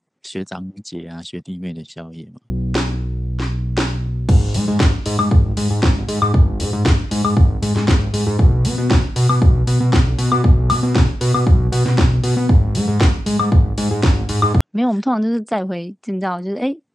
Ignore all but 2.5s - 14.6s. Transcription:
Already playing: B1
2.75 snare
3.40 snare
3.78 snare
4.29 G#1, kick, crash
4.54 G#2, open hi-hat
4.68 G#2
4.80 G#1, kick, snare
5.06 G#2, open hi-hat
5.19 G#2, high woodblock
5.31 G#1, kick
5.57 G#2, open hi-hat
5.70 G#2
5.83 G#1, kick, snare
6.08 G#2, open hi-hat
6.22 G#2, high woodblock
6.34 G#1, kick
6.60 G#2, open hi-hat
6.73 G#2
6.85 G#1, kick, snare
7.11 G#2, open hi-hat
7.24 G#2, high woodblock
7.37 G#1, kick
7.62 G#2, open hi-hat
7.75 G#2, snare
7.88 G#1, kick, snare
8.13 G#2, open hi-hat
8.27 G#2
8.39 B1, kick
8.65 B2, open hi-hat
8.78 B2
8.90 B1, kick, snare
9.16 B2, open hi-hat
9.29 B2, high woodblock
9.42 B1, kick
9.67 B2, open hi-hat
9.80 B2
9.93 B1, kick, snare
10.18 B2, open hi-hat
10.32 B2, high woodblock
10.44 B1, kick
10.70 B2, open hi-hat, high woodblock
10.83 B2
10.95 B1, kick, snare
11.21 B2, open hi-hat
11.34 B2, high woodblock
11.47 B1, kick
11.72 B2, open hi-hat
11.85 B2, snare
11.98 B1, kick, snare
12.23 B2, open hi-hat
12.37 B2
12.49 G#1, kick
12.75 G#2, open hi-hat
12.88 G#2
13.01 G#1, kick, snare
13.26 G#2, open hi-hat
13.39 G#2, high woodblock
13.52 G#1, kick
13.78 G#2, open hi-hat
13.91 G#2
14.03 G#1, kick, snare
14.29 G#2, open hi-hat
14.42 G#2, high woodblock
14.54 G#1, kick

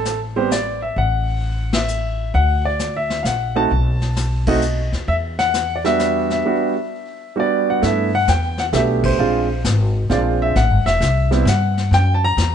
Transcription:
Already playing: A1 A4
0.05 snare, hi-hat pedal
0.36 G3 B3 C4 G4 C5
0.51 D5, snare, hi-hat pedal
0.82 E5
0.96 A1 F#5, brush sweep
1.73 E5, snare, ride
1.88 hi-hat pedal
2.34 D2 F#5, brush sweep
2.65 D5
2.79 snare, hi-hat pedal
2.96 E5
3.10 snare
3.23 A#1 F5 F#5, snare, hi-hat pedal
3.56 A3 C4 D#4 F#4 A5
3.71 B1, brush sweep
4.01 snare
4.16 snare, hi-hat pedal
4.47 A3 C4 D#4 F#4 D#5, kick, ride
4.62 hi-hat pedal
4.92 D#2, snare
5.08 E2 E5, brush sweep
5.39 F#5, snare
5.54 snare, hi-hat pedal
5.76 D5
5.84 G3 B3 D4 F#4 E5, snare
5.99 snare, hi-hat pedal
6.30 E5, snare
6.46 G3 B3 D4 F#4
7.36 G3 B3 D4 F#4 D5
7.70 F#5
7.82 G2 A3 B3 D4 E4 E5, brush sweep, snare
8.15 F#5
8.28 E2 G5, snare, hi-hat pedal
8.58 F#5, snare
8.73 B1 A3 B3 D4 G4 E5, snare, hi-hat pedal
9.04 C5, kick, crash
9.18 A#1 G#3 C4 D4 F4, brush sweep
9.64 G#1, snare, hi-hat pedal
10.09 A#1 G#3 C4 D4 F4 D5, snare
10.42 E5
10.56 A1 F#5, brush sweep, snare
10.70 G1
10.85 E1 E5, snare
11.00 C2, snare, hi-hat pedal
11.31 G3 B3 C4 E4, snare
11.43 G2 E5
11.47 F#5, snare, hi-hat pedal
11.78 snare
11.91 F#2 G5, brush sweep, snare
12.14 A5
12.24 A#5
12.37 E2, snare, hi-hat pedal

